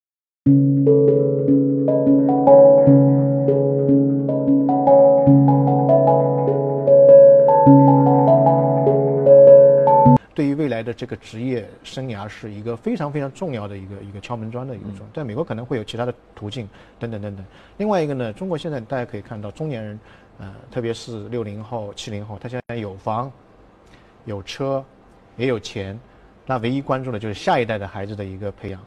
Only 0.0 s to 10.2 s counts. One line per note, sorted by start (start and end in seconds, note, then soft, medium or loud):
0.46 2.83 C#3 medium
0.46 0.86 C#4 medium
0.87 1.48 A4 soft
1.08 1.48 G#4 medium
1.48 1.88 C#4 medium
1.88 2.47 D#5 soft
2.07 2.47 C#4 medium
2.29 2.87 F#5 soft
2.47 2.87 C#5 medium
2.47 3.08 G#5 soft
2.86 5.23 C#3 medium
2.86 3.27 C#4 medium
3.48 3.88 G#4 medium
3.89 4.28 C#4 medium
4.29 4.87 D#5 soft
4.47 4.87 C#4 medium
4.69 5.27 F#5 soft
4.87 5.27 C#5 soft
4.87 5.47 G#5 soft
5.26 7.62 C#3 medium
5.26 5.67 C#4 medium
5.48 6.06 G#5 soft
5.67 6.28 F#5 soft
5.89 6.29 E5 medium
6.07 6.68 G#5 medium
6.48 6.87 G#4 medium
6.87 7.07 C#5 medium
7.09 7.48 C#5 medium
7.48 8.07 A5 soft
7.66 10.02 C#3 medium
7.66 8.07 C#4 medium
7.88 8.45 G#5 soft
8.06 8.68 F#5 soft
8.28 8.68 E5 medium
8.46 9.07 G#5 medium
8.87 9.26 G#4 medium
9.26 9.46 C#5 medium
9.47 9.87 C#5 medium
9.87 10.17 A5 medium
10.05 10.17 C#3 medium
10.05 10.17 B3 medium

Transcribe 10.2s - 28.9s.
对于未来的这个职业生涯是一个非常非常重要的一个一个敲门砖的一个重。在美国可能会有其他的途径等等等等。另外一个呢，中国现在大家可以看到中年人，呃，特别是六零后、七零后，他现在有房、有车，也有钱，那唯一关注的就是下一代的孩子的一个培养。